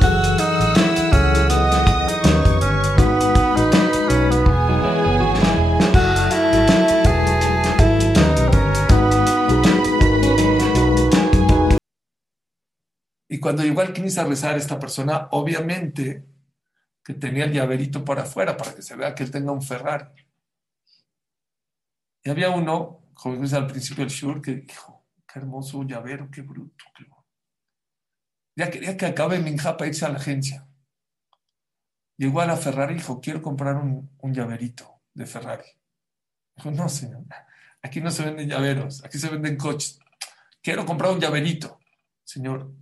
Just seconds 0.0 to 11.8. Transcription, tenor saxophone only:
0, 0, Header, 1, 2, 480
1, 0, Start_track
1, 0, Tempo, 740741
1, 8, Time_signature, 4, 2, 24, 8
1, 7633, End_track
2, 0, Start_track
2, 0, Title_t, "Tenor saxophone"
2, 0, Program_c, 0, 66
2, 21, Note_on_c, 0, 66, 111
2, 253, Note_on_c, 0, 63, 95
2, 263, Note_off_c, 0, 66, 0
2, 489, Note_on_c, 0, 64, 96
2, 499, Note_off_c, 0, 63, 0
2, 725, Note_on_c, 0, 61, 87
2, 735, Note_off_c, 0, 64, 0
2, 963, Note_off_c, 0, 61, 0
2, 967, Note_on_c, 0, 59, 90
2, 1348, Note_on_c, 0, 63, 92
2, 1357, Note_off_c, 0, 59, 0
2, 1686, Note_off_c, 0, 63, 0
2, 1690, Note_on_c, 0, 61, 76
2, 1930, Note_on_c, 0, 59, 93
2, 1939, Note_off_c, 0, 61, 0
2, 2306, Note_on_c, 0, 63, 88
2, 2316, Note_off_c, 0, 59, 0
2, 2646, Note_on_c, 0, 61, 81
2, 2656, Note_off_c, 0, 63, 0
2, 2790, Note_on_c, 0, 59, 71
2, 2799, Note_off_c, 0, 61, 0
2, 3609, Note_off_c, 0, 59, 0
2, 3857, Note_on_c, 0, 66, 109
2, 4093, Note_on_c, 0, 64, 92
2, 4103, Note_off_c, 0, 66, 0
2, 4578, Note_on_c, 0, 68, 107
2, 4587, Note_off_c, 0, 64, 0
2, 5048, Note_on_c, 0, 64, 90
2, 5057, Note_off_c, 0, 68, 0
2, 5295, Note_on_c, 0, 63, 84
2, 5304, Note_off_c, 0, 64, 0
2, 5500, Note_on_c, 0, 60, 58
2, 5509, Note_off_c, 0, 63, 0
2, 5528, Note_on_c, 0, 61, 82
2, 5538, Note_off_c, 0, 60, 0
2, 5774, Note_on_c, 0, 59, 87
2, 5783, Note_off_c, 0, 61, 0
2, 6490, Note_off_c, 0, 59, 0
2, 7633, End_track
0, 0, End_of_file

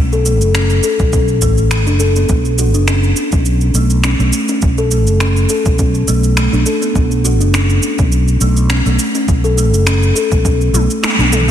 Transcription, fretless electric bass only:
0, 0, Header, 1, 2, 480
1, 0, Start_track
1, 0, Key_signature, 2, "minor"
1, 0, Tempo, 582524
1, 1892, Time_signature, 4, 2, 24, 8
1, 9480, End_track
2, 0, Start_track
2, 0, Title_t, "Fretless electric bass"
2, 0, Program_c, 0, 35
2, 0, Note_on_c, 0, 35, 89
2, 339, Note_off_c, 0, 35, 0
2, 339, Note_on_c, 0, 30, 77
2, 648, Note_off_c, 0, 30, 0
2, 820, Note_on_c, 0, 35, 80
2, 1168, Note_off_c, 0, 35, 0
2, 1168, Note_on_c, 0, 33, 72
2, 1537, Note_off_c, 0, 33, 0
2, 1537, Note_on_c, 0, 30, 94
2, 1847, Note_off_c, 0, 30, 0
2, 1890, Note_on_c, 0, 35, 82
2, 2255, Note_off_c, 0, 35, 0
2, 2255, Note_on_c, 0, 30, 73
2, 2566, Note_off_c, 0, 30, 0
2, 2741, Note_on_c, 0, 35, 82
2, 3049, Note_off_c, 0, 35, 0
2, 3082, Note_on_c, 0, 35, 73
2, 3408, Note_off_c, 0, 35, 0
2, 3454, Note_on_c, 0, 35, 81
2, 3541, Note_off_c, 0, 35, 0
2, 3811, Note_on_c, 0, 35, 86
2, 4177, Note_off_c, 0, 35, 0
2, 4177, Note_on_c, 0, 30, 74
2, 4487, Note_off_c, 0, 30, 0
2, 4662, Note_on_c, 0, 35, 79
2, 4969, Note_off_c, 0, 35, 0
2, 5012, Note_on_c, 0, 35, 71
2, 5332, Note_off_c, 0, 35, 0
2, 5380, Note_on_c, 0, 35, 89
2, 5464, Note_off_c, 0, 35, 0
2, 5730, Note_on_c, 0, 35, 87
2, 6098, Note_off_c, 0, 35, 0
2, 6098, Note_on_c, 0, 30, 75
2, 6408, Note_off_c, 0, 30, 0
2, 6583, Note_on_c, 0, 35, 77
2, 6890, Note_off_c, 0, 35, 0
2, 6928, Note_on_c, 0, 35, 76
2, 7251, Note_off_c, 0, 35, 0
2, 7299, Note_on_c, 0, 35, 86
2, 7384, Note_off_c, 0, 35, 0
2, 7650, Note_on_c, 0, 35, 97
2, 8019, Note_off_c, 0, 35, 0
2, 8019, Note_on_c, 0, 30, 76
2, 8328, Note_off_c, 0, 30, 0
2, 8501, Note_on_c, 0, 35, 82
2, 8809, Note_off_c, 0, 35, 0
2, 8845, Note_on_c, 0, 35, 83
2, 8948, Note_off_c, 0, 35, 0
2, 9217, Note_on_c, 0, 35, 81
2, 9480, Note_off_c, 0, 35, 0
2, 9480, End_track
0, 0, End_of_file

